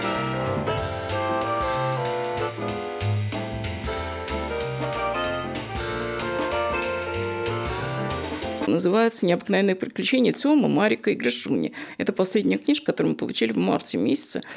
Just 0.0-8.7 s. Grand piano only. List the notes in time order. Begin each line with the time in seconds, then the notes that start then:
1.28 F3 A3 C4 E4 G4
2.57 F3 G#3 B3 D4 E4
3.33 G3 A3 C4 E4 G4
4.29 G3 A3 C4 E4 A4
5.43 A3 C4 D#4 F4 G4
6.70 A#3 C4 D4 F4 A4
7.97 G3 A#3 D4 E4 A4
8.42 F3 A3 C4 E4 G4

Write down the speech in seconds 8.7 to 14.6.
называется «Необыкновенные приключения Тёма, Марика и Гришуни». Это последняя книжка, которую мы получили в марте месяце,